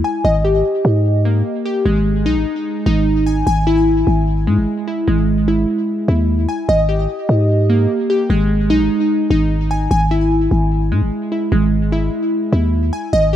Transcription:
Already playing: E4
0.04 G#5
0.25 G#1 D#5
0.45 G4
0.85 G#2
1.25 A#3
1.65 G4
1.86 G#1 G#3
2.26 B1 D#4
2.36 G#1
2.86 G#1 D#4
3.26 G#5
3.47 G#1 G#5
3.67 E4
4.07 G#1
4.47 G#2 G#3
4.57 G#1
4.88 E4
5.08 G#1 G#3
5.48 E4
6.08 D#2 E4
6.49 G#5
6.69 G#1 D#5
6.89 G4
7.29 G#2
7.70 A#3
8.10 G4
8.30 G#1 G#3
8.70 B1 D#4
8.80 G#1
9.30 G#1 D#4
9.71 G#5
9.91 G#1 G#5
10.11 E4
10.51 G#1
10.92 G#2 G#3
11.02 G#1
11.32 E4
11.52 G#1 G#3
11.92 E4
12.53 D#2 E4
12.93 G#5
13.13 G#1 D#5

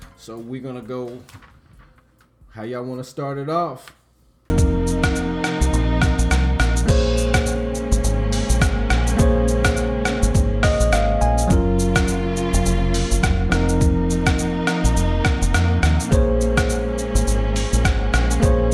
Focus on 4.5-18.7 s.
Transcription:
Already playing: F1 C3 F3 A#3 C4 D#4 A#4
4.58 kick, shaker
4.87 shaker
5.03 kick, cross-stick, shaker
5.15 shaker
5.44 cross-stick, shaker
5.61 C2, shaker
5.73 A#1, shaker
6.02 kick, cross-stick, shaker
6.19 A#1, shaker
6.31 C2, cross-stick, shaker
6.60 A#1, cross-stick, shaker
6.76 shaker
6.86 A#1 C#3 G#3 A#3 C#4 G#4 C5, kick, crash, shaker
6.91 C#5
7.17 shaker
7.34 kick, cross-stick, shaker
7.46 shaker
7.75 shaker
7.92 G#1, shaker
8.04 G#1, shaker
8.32 open hi-hat, shaker
8.49 A#1, shaker
8.61 G#1, kick, cross-stick, shaker
8.90 A#1, cross-stick, shaker
9.07 shaker
9.17 A#1 A#3 G#4 C5, kick, shaker
9.22 C#5
9.48 shaker
9.64 kick, cross-stick, shaker
9.77 shaker
10.05 cross-stick, shaker
10.23 G#1, shaker
10.35 G#1, kick, shaker
10.63 D#5, kick, cross-stick, open hi-hat, shaker
10.80 A#1, shaker
10.92 G#1 F5, cross-stick, shaker
11.21 A#1 G#5, shaker
11.38 shaker
11.48 F#1 C#3 F#3 A#3 C#4 F4, kick, shaker
11.53 A#4
11.79 shaker
11.96 kick, cross-stick, shaker
12.08 shaker
12.36 shaker
12.54 F1, shaker
12.66 F1, shaker
12.94 open hi-hat, shaker
13.11 F#1, shaker
13.23 F1, kick, cross-stick, shaker
13.50 F1 A#2 F3 C4 D#4, cross-stick, shaker
13.55 A#4
13.69 shaker
13.81 kick, shaker
14.10 shaker
14.26 kick, cross-stick, shaker
14.39 shaker
14.67 cross-stick, shaker
14.84 A#1, shaker
14.96 F1, shaker
15.25 kick, cross-stick, shaker
15.42 F1, shaker
15.54 F2, cross-stick, shaker
15.83 D#2, cross-stick, shaker
16.00 shaker
16.09 A#1 G#3 A#3 C#4 G#4 C5, kick, shaker
16.14 C#5
16.41 shaker
16.57 kick, cross-stick, shaker
16.69 shaker
16.98 shaker
17.15 G#1, shaker
17.27 G#1, shaker
17.56 open hi-hat, shaker
17.73 A#1, shaker
17.85 G#1, kick, cross-stick, shaker
18.14 A#1, cross-stick, shaker
18.31 shaker
18.40 A#1 A#3 G#4 C5, kick, shaker
18.45 C#5

